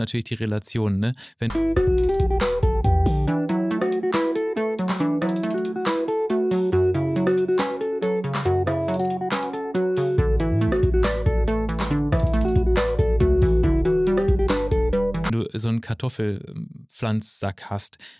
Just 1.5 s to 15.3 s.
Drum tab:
HH |x-----------x-----------x--x--x--x--x-----------x-----x-----x-----------x-----------o-----------|x-----------x-----------x-----------x-----------x-----------x-----------x-----------x-----------|x-----------x---x---x---x---x---x---x-----------x-----x-----x-----------x-----------o-----------|x-----------x-----------x-----------x-----------x-----------x-----------x-----------x-----------|
CP |------------------------------------------------x-----------------------------------------------|------------------------------------------------x-----------------------------------------x-----|------------------------------------------------x-----------------------------------------------|------------------------------------------------x-----------------------------------------x-----|
SD |------------r-----------------------------------o-----------------------------------------------|------------------------------r-----------------o-----------------------------------------o-----|------------r-----------------------------------o-----------------------------------------------|------------------------------r-----------------o-----------------------------------------o-----|
BD |------------------o-----------------o-----------------------o-----------o-----------o-----------|------------------------------------------------------------------------------------------------|------------------------------------------------------------------------------------------------|------------------------------------------------------------------------------------------------|

HH |x-----------x-----------x--x--x--x--x-----------x-----x-----x-----------x-----------o-----------|x-----------x-----------x-----------x-----------x-----------x-----------x-----------x-----------|x-----------x---x---x---x---x---x---x-----------x-----x-----x-----------x-----------o-----------|x-----------x-----------x-----------x-----------x-----------x-----------x-----------x-----------|
CP |------------------------------------------------x-----------------------------------------------|------------------------------------------------x-----------------------------------------x-----|------------------------------------------------x-----------------------------------------------|------------------------------------------------x-----------------------------------------x-----|
SD |------------r-----------------------------------o-----------------------------------------------|------------------------------r-----------------o-----------------------------------------o-----|------------r-----------------------------------o-----------------------------------------------|------------------------------r-----------------o-----------------------------------------o-----|
BD |------------------------------------------------------------------------------------------------|o-----------------------------------o-----------------------o-----------------------------------|------------------o-----------------o-----------------------o-----------o-----------o-----------|o-----------------------------------o-----------------------o-----------------------------------|